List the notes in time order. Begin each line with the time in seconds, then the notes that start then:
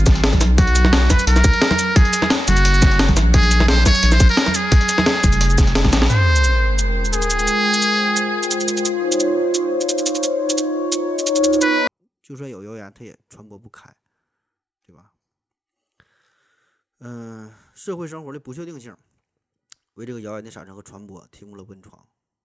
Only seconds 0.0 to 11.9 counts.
Already playing: G#1
0.06 kick, snare, closed hi-hat, high conga, cabasa
0.16 closed hi-hat
0.24 snare, closed hi-hat
0.33 kick, closed hi-hat, high conga
0.41 B1, snare, closed hi-hat, cabasa
0.58 F#4, kick, closed hi-hat, high conga
0.67 closed hi-hat
0.76 closed hi-hat, cabasa
0.84 snare, high conga
0.93 snare, closed hi-hat
1.10 B4, kick, snare, closed hi-hat, high conga, cabasa
1.19 closed hi-hat, cabasa
1.27 B1 A#4, closed hi-hat
1.36 snare, cabasa
1.44 B1, kick, closed hi-hat, high conga, cabasa
1.53 closed hi-hat
1.62 snare, closed hi-hat
1.71 snare, closed hi-hat, high conga
1.79 closed hi-hat, cabasa
1.96 G#4, kick, closed hi-hat, high conga
2.05 closed hi-hat
2.13 closed hi-hat, cabasa
2.22 snare, high conga
2.30 snare, closed hi-hat
2.48 F#1 F#4, closed hi-hat, high conga, cabasa
2.57 closed hi-hat, cabasa
2.65 closed hi-hat
2.74 cabasa
2.82 kick, snare, closed hi-hat, high conga, cabasa
2.91 closed hi-hat
2.99 snare, closed hi-hat
3.08 kick, closed hi-hat, high conga
3.17 A#1, snare, closed hi-hat, cabasa
3.34 G#4, kick, closed hi-hat, high conga
3.43 closed hi-hat
3.51 closed hi-hat, cabasa
3.60 snare, high conga
3.68 C5, snare, closed hi-hat
3.86 C#5, kick, snare, closed hi-hat, high conga, cabasa
3.95 closed hi-hat, cabasa
4.03 A#1, closed hi-hat
4.12 C5, snare, cabasa
4.20 A#1, kick, closed hi-hat, high conga, cabasa
4.29 A#4, closed hi-hat
4.37 snare, closed hi-hat
4.46 snare, closed hi-hat, high conga
4.54 G#4, closed hi-hat, cabasa
4.72 kick, closed hi-hat, high conga
4.81 closed hi-hat
4.89 closed hi-hat, cabasa
4.98 snare, high conga
5.06 snare, closed hi-hat
5.23 F1, kick, closed hi-hat, high conga, cabasa
5.32 closed hi-hat, cabasa
5.41 closed hi-hat
5.50 cabasa
5.58 kick, snare, closed hi-hat, high conga, cabasa
5.67 closed hi-hat
5.75 snare, closed hi-hat
5.84 kick, snare, closed hi-hat, high conga
5.92 A#1, snare, closed hi-hat, cabasa
6.02 snare
6.10 G#3 F4 A#4 C5 G5, sub drop, cabasa
6.36 cabasa
6.44 cabasa
6.79 cabasa
7.05 cabasa
7.13 G#4, cabasa
7.22 cabasa
7.30 cabasa
7.39 cabasa
7.48 cabasa
7.74 cabasa
7.82 cabasa
8.17 cabasa
8.43 cabasa
8.51 cabasa
8.60 cabasa
8.68 cabasa
8.77 cabasa
8.86 D#4 C#5, cabasa
9.12 cabasa
9.20 cabasa
9.55 cabasa
9.81 cabasa
9.89 cabasa
9.98 cabasa
10.06 cabasa
10.15 cabasa
10.23 cabasa
10.50 cabasa
10.58 cabasa
10.92 cabasa
11.19 cabasa
11.27 cabasa
11.36 cabasa
11.44 cabasa
11.53 cabasa
11.62 B3 B4 A#5, cabasa